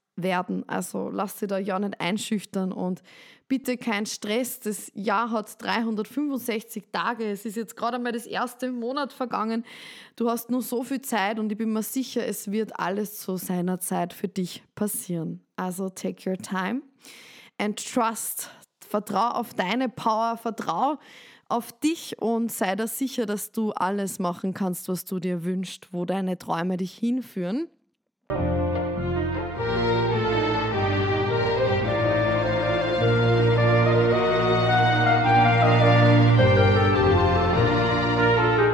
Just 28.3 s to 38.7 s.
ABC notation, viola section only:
X:1
M:6/8
L:1/8
Q:3/8=105
K:Bb
V:1 name="Viola section"
D3 F E F | G F G F E D | E D E G3 | F E F4 |
D F E F3 | _G3 E3 | D6 | G6 |
D3 [DB] [FA] [G_A] |]